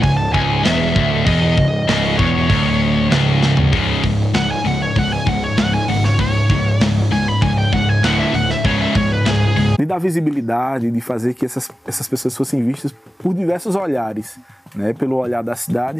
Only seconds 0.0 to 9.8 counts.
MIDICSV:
0, 0, Header, 1, 5, 480
1, 0, Start_track
1, 0, Tempo, 614754
1, 988, Time_signature, 4, 2, 24, 8
1, 7630, End_track
2, 0, Start_track
2, 0, Title_t, "Lead electric guitar"
2, 0, Program_c, 0, 29
2, 20, Note_on_c, 0, 80, 106
2, 131, Note_off_c, 0, 80, 0
2, 131, Note_on_c, 0, 81, 108
2, 253, Note_off_c, 0, 81, 0
2, 256, Note_on_c, 0, 80, 95
2, 496, Note_on_c, 0, 76, 106
2, 509, Note_off_c, 0, 80, 0
2, 975, Note_off_c, 0, 76, 0
2, 978, Note_on_c, 0, 75, 94
2, 1697, Note_off_c, 0, 75, 0
2, 1700, Note_on_c, 0, 73, 83
2, 2394, Note_off_c, 0, 73, 0
2, 3395, Note_on_c, 0, 78, 109
2, 3509, Note_off_c, 0, 78, 0
2, 3522, Note_on_c, 0, 80, 80
2, 3645, Note_off_c, 0, 80, 0
2, 3645, Note_on_c, 0, 78, 83
2, 3754, Note_off_c, 0, 78, 0
2, 3765, Note_on_c, 0, 73, 82
2, 3874, Note_off_c, 0, 73, 0
2, 3893, Note_on_c, 0, 78, 98
2, 3999, Note_off_c, 0, 78, 0
2, 4005, Note_on_c, 0, 80, 87
2, 4129, Note_off_c, 0, 80, 0
2, 4129, Note_on_c, 0, 78, 78
2, 4237, Note_off_c, 0, 78, 0
2, 4247, Note_on_c, 0, 73, 86
2, 4356, Note_off_c, 0, 73, 0
2, 4371, Note_on_c, 0, 78, 108
2, 4478, Note_off_c, 0, 78, 0
2, 4483, Note_on_c, 0, 80, 82
2, 4594, Note_off_c, 0, 80, 0
2, 4594, Note_on_c, 0, 78, 77
2, 4709, Note_off_c, 0, 78, 0
2, 4721, Note_on_c, 0, 73, 92
2, 4833, Note_off_c, 0, 73, 0
2, 4843, Note_on_c, 0, 73, 102
2, 5304, Note_off_c, 0, 73, 0
2, 5561, Note_on_c, 0, 80, 96
2, 5684, Note_off_c, 0, 80, 0
2, 5684, Note_on_c, 0, 83, 83
2, 5795, Note_off_c, 0, 83, 0
2, 5795, Note_on_c, 0, 80, 89
2, 5910, Note_off_c, 0, 80, 0
2, 5919, Note_on_c, 0, 79, 91
2, 6032, Note_off_c, 0, 79, 0
2, 6038, Note_on_c, 0, 78, 92
2, 6160, Note_off_c, 0, 78, 0
2, 6160, Note_on_c, 0, 80, 81
2, 6277, Note_off_c, 0, 80, 0
2, 6277, Note_on_c, 0, 78, 95
2, 6391, Note_off_c, 0, 78, 0
2, 6394, Note_on_c, 0, 76, 80
2, 6510, Note_off_c, 0, 76, 0
2, 6519, Note_on_c, 0, 78, 94
2, 6632, Note_off_c, 0, 78, 0
2, 6642, Note_on_c, 0, 76, 94
2, 6754, Note_off_c, 0, 76, 0
2, 6761, Note_on_c, 0, 73, 96
2, 6873, Note_off_c, 0, 73, 0
2, 6884, Note_on_c, 0, 76, 91
2, 6995, Note_off_c, 0, 76, 0
2, 7006, Note_on_c, 0, 73, 93
2, 7123, Note_off_c, 0, 73, 0
2, 7123, Note_on_c, 0, 71, 86
2, 7244, Note_off_c, 0, 71, 0
2, 7244, Note_on_c, 0, 68, 101
2, 7630, Note_off_c, 0, 68, 0
2, 7630, End_track
3, 0, Start_track
3, 0, Title_t, "Distorted electric guitar"
3, 0, Program_c, 1, 30
3, 25, Note_on_c, 1, 37, 77
3, 219, Note_off_c, 1, 37, 0
3, 265, Note_on_c, 1, 37, 99
3, 498, Note_off_c, 1, 37, 0
3, 501, Note_on_c, 1, 40, 109
3, 738, Note_off_c, 1, 40, 0
3, 749, Note_on_c, 1, 38, 103
3, 981, Note_off_c, 1, 38, 0
3, 984, Note_on_c, 1, 40, 113
3, 1219, Note_off_c, 1, 40, 0
3, 1230, Note_on_c, 1, 37, 75
3, 1421, Note_off_c, 1, 37, 0
3, 1466, Note_on_c, 1, 37, 107
3, 1700, Note_off_c, 1, 37, 0
3, 1708, Note_on_c, 1, 40, 99
3, 1941, Note_off_c, 1, 40, 0
3, 1945, Note_on_c, 1, 38, 109
3, 2420, Note_off_c, 1, 38, 0
3, 2423, Note_on_c, 1, 37, 106
3, 2894, Note_off_c, 1, 37, 0
3, 2903, Note_on_c, 1, 37, 96
3, 2910, Note_on_c, 1, 44, 101
3, 2915, Note_on_c, 1, 49, 104
3, 3132, Note_off_c, 1, 37, 0
3, 3136, Note_off_c, 1, 44, 0
3, 3138, Note_off_c, 1, 49, 0
3, 3145, Note_on_c, 1, 37, 66
3, 3151, Note_on_c, 1, 44, 84
3, 3364, Note_off_c, 1, 37, 0
3, 3367, Note_off_c, 1, 44, 0
3, 3387, Note_on_c, 1, 37, 70
3, 3391, Note_on_c, 1, 44, 89
3, 3605, Note_off_c, 1, 37, 0
3, 3607, Note_off_c, 1, 44, 0
3, 3625, Note_on_c, 1, 37, 69
3, 3634, Note_on_c, 1, 44, 86
3, 3844, Note_off_c, 1, 37, 0
3, 3848, Note_off_c, 1, 44, 0
3, 3870, Note_on_c, 1, 37, 79
3, 3873, Note_on_c, 1, 44, 79
3, 4087, Note_off_c, 1, 37, 0
3, 4088, Note_off_c, 1, 44, 0
3, 4108, Note_on_c, 1, 37, 73
3, 4114, Note_on_c, 1, 44, 75
3, 4326, Note_off_c, 1, 37, 0
3, 4329, Note_off_c, 1, 44, 0
3, 4352, Note_on_c, 1, 37, 74
3, 4356, Note_on_c, 1, 44, 74
3, 4568, Note_off_c, 1, 37, 0
3, 4570, Note_off_c, 1, 44, 0
3, 4602, Note_on_c, 1, 37, 72
3, 4603, Note_on_c, 1, 44, 75
3, 4813, Note_off_c, 1, 37, 0
3, 4813, Note_off_c, 1, 44, 0
3, 4835, Note_on_c, 1, 37, 80
3, 4839, Note_on_c, 1, 44, 88
3, 5049, Note_off_c, 1, 37, 0
3, 5052, Note_off_c, 1, 44, 0
3, 5080, Note_on_c, 1, 37, 77
3, 5082, Note_on_c, 1, 44, 80
3, 5292, Note_off_c, 1, 37, 0
3, 5293, Note_off_c, 1, 44, 0
3, 5323, Note_on_c, 1, 37, 78
3, 5323, Note_on_c, 1, 44, 90
3, 5534, Note_off_c, 1, 37, 0
3, 5534, Note_off_c, 1, 44, 0
3, 5550, Note_on_c, 1, 37, 74
3, 5554, Note_on_c, 1, 44, 81
3, 5767, Note_off_c, 1, 37, 0
3, 5769, Note_off_c, 1, 44, 0
3, 5796, Note_on_c, 1, 44, 93
3, 5797, Note_on_c, 1, 37, 79
3, 6010, Note_off_c, 1, 44, 0
3, 6011, Note_off_c, 1, 37, 0
3, 6029, Note_on_c, 1, 37, 70
3, 6033, Note_on_c, 1, 44, 80
3, 6247, Note_off_c, 1, 37, 0
3, 6249, Note_off_c, 1, 44, 0
3, 6276, Note_on_c, 1, 38, 89
3, 6280, Note_on_c, 1, 45, 96
3, 6288, Note_on_c, 1, 50, 102
3, 6500, Note_off_c, 1, 38, 0
3, 6502, Note_off_c, 1, 45, 0
3, 6506, Note_off_c, 1, 50, 0
3, 6515, Note_on_c, 1, 38, 73
3, 6516, Note_on_c, 1, 45, 78
3, 6730, Note_off_c, 1, 38, 0
3, 6730, Note_off_c, 1, 45, 0
3, 6751, Note_on_c, 1, 37, 93
3, 6757, Note_on_c, 1, 44, 101
3, 6762, Note_on_c, 1, 49, 96
3, 6977, Note_off_c, 1, 37, 0
3, 6980, Note_off_c, 1, 44, 0
3, 6983, Note_off_c, 1, 49, 0
3, 6989, Note_on_c, 1, 37, 76
3, 6990, Note_on_c, 1, 44, 88
3, 7207, Note_off_c, 1, 37, 0
3, 7207, Note_off_c, 1, 44, 0
3, 7223, Note_on_c, 1, 37, 83
3, 7228, Note_on_c, 1, 44, 93
3, 7444, Note_off_c, 1, 37, 0
3, 7446, Note_off_c, 1, 44, 0
3, 7464, Note_on_c, 1, 37, 72
3, 7471, Note_on_c, 1, 44, 85
3, 7630, Note_off_c, 1, 37, 0
3, 7630, Note_off_c, 1, 44, 0
3, 7630, End_track
4, 0, Start_track
4, 0, Title_t, "Picked electric bass"
4, 0, Program_c, 2, 34
4, 28, Note_on_c, 2, 25, 76
4, 251, Note_off_c, 2, 25, 0
4, 268, Note_on_c, 2, 25, 104
4, 491, Note_off_c, 2, 25, 0
4, 512, Note_on_c, 2, 28, 96
4, 734, Note_off_c, 2, 28, 0
4, 748, Note_on_c, 2, 26, 102
4, 971, Note_off_c, 2, 26, 0
4, 986, Note_on_c, 2, 28, 93
4, 1211, Note_off_c, 2, 28, 0
4, 1229, Note_on_c, 2, 25, 82
4, 1452, Note_off_c, 2, 25, 0
4, 1470, Note_on_c, 2, 25, 99
4, 1692, Note_off_c, 2, 25, 0
4, 1710, Note_on_c, 2, 28, 98
4, 1933, Note_off_c, 2, 28, 0
4, 1949, Note_on_c, 2, 26, 92
4, 2398, Note_off_c, 2, 26, 0
4, 2435, Note_on_c, 2, 25, 91
4, 2881, Note_off_c, 2, 25, 0
4, 2912, Note_on_c, 2, 25, 88
4, 3066, Note_off_c, 2, 25, 0
4, 3152, Note_on_c, 2, 25, 90
4, 3306, Note_off_c, 2, 25, 0
4, 3387, Note_on_c, 2, 25, 85
4, 3543, Note_off_c, 2, 25, 0
4, 3635, Note_on_c, 2, 25, 84
4, 3789, Note_off_c, 2, 25, 0
4, 3873, Note_on_c, 2, 25, 84
4, 4027, Note_off_c, 2, 25, 0
4, 4117, Note_on_c, 2, 25, 90
4, 4270, Note_off_c, 2, 25, 0
4, 4357, Note_on_c, 2, 25, 93
4, 4510, Note_off_c, 2, 25, 0
4, 4593, Note_on_c, 2, 32, 92
4, 4747, Note_off_c, 2, 32, 0
4, 4833, Note_on_c, 2, 25, 98
4, 4987, Note_off_c, 2, 25, 0
4, 5072, Note_on_c, 2, 25, 90
4, 5227, Note_off_c, 2, 25, 0
4, 5313, Note_on_c, 2, 25, 86
4, 5467, Note_off_c, 2, 25, 0
4, 5549, Note_on_c, 2, 25, 93
4, 5705, Note_off_c, 2, 25, 0
4, 5793, Note_on_c, 2, 25, 90
4, 5948, Note_off_c, 2, 25, 0
4, 6033, Note_on_c, 2, 25, 88
4, 6188, Note_off_c, 2, 25, 0
4, 6269, Note_on_c, 2, 26, 91
4, 6425, Note_off_c, 2, 26, 0
4, 6510, Note_on_c, 2, 26, 94
4, 6665, Note_off_c, 2, 26, 0
4, 6754, Note_on_c, 2, 25, 94
4, 6908, Note_off_c, 2, 25, 0
4, 6994, Note_on_c, 2, 25, 92
4, 7148, Note_off_c, 2, 25, 0
4, 7228, Note_on_c, 2, 25, 92
4, 7384, Note_off_c, 2, 25, 0
4, 7470, Note_on_c, 2, 25, 90
4, 7625, Note_off_c, 2, 25, 0
4, 7630, End_track
5, 0, Start_track
5, 0, Title_t, "Drums"
5, 26, Note_on_c, 9, 46, 62
5, 28, Note_on_c, 9, 36, 88
5, 104, Note_off_c, 9, 46, 0
5, 106, Note_off_c, 9, 36, 0
5, 269, Note_on_c, 9, 36, 100
5, 347, Note_off_c, 9, 36, 0
5, 507, Note_on_c, 9, 46, 69
5, 513, Note_on_c, 9, 38, 117
5, 585, Note_off_c, 9, 46, 0
5, 591, Note_off_c, 9, 38, 0
5, 749, Note_on_c, 9, 36, 116
5, 827, Note_off_c, 9, 36, 0
5, 988, Note_on_c, 9, 36, 106
5, 988, Note_on_c, 9, 46, 60
5, 1066, Note_off_c, 9, 36, 0
5, 1066, Note_off_c, 9, 46, 0
5, 1230, Note_on_c, 9, 36, 92
5, 1308, Note_off_c, 9, 36, 0
5, 1469, Note_on_c, 9, 46, 70
5, 1475, Note_on_c, 9, 38, 109
5, 1548, Note_off_c, 9, 46, 0
5, 1553, Note_off_c, 9, 38, 0
5, 1710, Note_on_c, 9, 36, 104
5, 1789, Note_off_c, 9, 36, 0
5, 1949, Note_on_c, 9, 46, 57
5, 1950, Note_on_c, 9, 36, 108
5, 2027, Note_off_c, 9, 46, 0
5, 2028, Note_off_c, 9, 36, 0
5, 2431, Note_on_c, 9, 46, 62
5, 2436, Note_on_c, 9, 38, 110
5, 2509, Note_off_c, 9, 46, 0
5, 2514, Note_off_c, 9, 38, 0
5, 2674, Note_on_c, 9, 38, 68
5, 2752, Note_off_c, 9, 38, 0
5, 2787, Note_on_c, 9, 43, 91
5, 2865, Note_off_c, 9, 43, 0
5, 2909, Note_on_c, 9, 46, 71
5, 2911, Note_on_c, 9, 36, 104
5, 2987, Note_off_c, 9, 46, 0
5, 2989, Note_off_c, 9, 36, 0
5, 3150, Note_on_c, 9, 46, 63
5, 3151, Note_on_c, 9, 36, 88
5, 3228, Note_off_c, 9, 46, 0
5, 3229, Note_off_c, 9, 36, 0
5, 3389, Note_on_c, 9, 46, 88
5, 3395, Note_on_c, 9, 38, 117
5, 3467, Note_off_c, 9, 46, 0
5, 3473, Note_off_c, 9, 38, 0
5, 3630, Note_on_c, 9, 46, 60
5, 3708, Note_off_c, 9, 46, 0
5, 3873, Note_on_c, 9, 36, 80
5, 3876, Note_on_c, 9, 46, 83
5, 3951, Note_off_c, 9, 36, 0
5, 3954, Note_off_c, 9, 46, 0
5, 4114, Note_on_c, 9, 36, 87
5, 4117, Note_on_c, 9, 46, 64
5, 4192, Note_off_c, 9, 36, 0
5, 4195, Note_off_c, 9, 46, 0
5, 4352, Note_on_c, 9, 46, 86
5, 4357, Note_on_c, 9, 38, 117
5, 4430, Note_off_c, 9, 46, 0
5, 4435, Note_off_c, 9, 38, 0
5, 4591, Note_on_c, 9, 46, 72
5, 4669, Note_off_c, 9, 46, 0
5, 4720, Note_on_c, 9, 38, 34
5, 4798, Note_off_c, 9, 38, 0
5, 4831, Note_on_c, 9, 46, 85
5, 4833, Note_on_c, 9, 36, 109
5, 4909, Note_off_c, 9, 46, 0
5, 4911, Note_off_c, 9, 36, 0
5, 5073, Note_on_c, 9, 36, 91
5, 5073, Note_on_c, 9, 46, 66
5, 5151, Note_off_c, 9, 36, 0
5, 5151, Note_off_c, 9, 46, 0
5, 5315, Note_on_c, 9, 46, 86
5, 5320, Note_on_c, 9, 38, 115
5, 5393, Note_off_c, 9, 46, 0
5, 5398, Note_off_c, 9, 38, 0
5, 5556, Note_on_c, 9, 46, 61
5, 5634, Note_off_c, 9, 46, 0
5, 5793, Note_on_c, 9, 46, 76
5, 5794, Note_on_c, 9, 36, 86
5, 5871, Note_off_c, 9, 46, 0
5, 5872, Note_off_c, 9, 36, 0
5, 6031, Note_on_c, 9, 46, 57
5, 6033, Note_on_c, 9, 36, 83
5, 6109, Note_off_c, 9, 46, 0
5, 6111, Note_off_c, 9, 36, 0
5, 6273, Note_on_c, 9, 46, 76
5, 6278, Note_on_c, 9, 38, 110
5, 6351, Note_off_c, 9, 46, 0
5, 6356, Note_off_c, 9, 38, 0
5, 6516, Note_on_c, 9, 46, 59
5, 6594, Note_off_c, 9, 46, 0
5, 6637, Note_on_c, 9, 38, 34
5, 6715, Note_off_c, 9, 38, 0
5, 6750, Note_on_c, 9, 46, 79
5, 6752, Note_on_c, 9, 36, 109
5, 6828, Note_off_c, 9, 46, 0
5, 6830, Note_off_c, 9, 36, 0
5, 6988, Note_on_c, 9, 46, 61
5, 6991, Note_on_c, 9, 36, 95
5, 7066, Note_off_c, 9, 46, 0
5, 7069, Note_off_c, 9, 36, 0
5, 7228, Note_on_c, 9, 46, 84
5, 7233, Note_on_c, 9, 38, 114
5, 7306, Note_off_c, 9, 46, 0
5, 7311, Note_off_c, 9, 38, 0
5, 7472, Note_on_c, 9, 46, 59
5, 7550, Note_off_c, 9, 46, 0
5, 7630, End_track
0, 0, End_of_file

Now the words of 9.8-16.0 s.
de dar visibilidade, de fazer que essas, essas pessoas fossem vistas por diversos olhares né, pelo olhar da cidade,